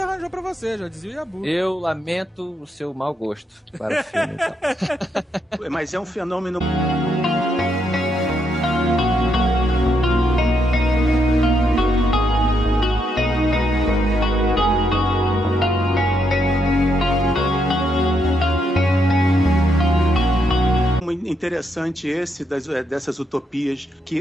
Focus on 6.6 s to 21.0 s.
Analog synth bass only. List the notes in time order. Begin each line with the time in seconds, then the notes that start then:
Already playing: D#2
7.06 D#2
7.59 F#2
8.29 D#2
8.99 A#1
9.34 B1
9.86 B1
11.78 F#1
12.14 G#1
12.66 G#1
13.17 B1
13.88 G#1
14.57 F1
14.92 F#1
15.45 F#1
17.37 C#2
17.71 D#2
18.24 D#2
18.76 F#2
19.45 D#2
20.16 A#1
20.51 B1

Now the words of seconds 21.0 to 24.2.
muito interessante esse das, eh, dessas utopias, que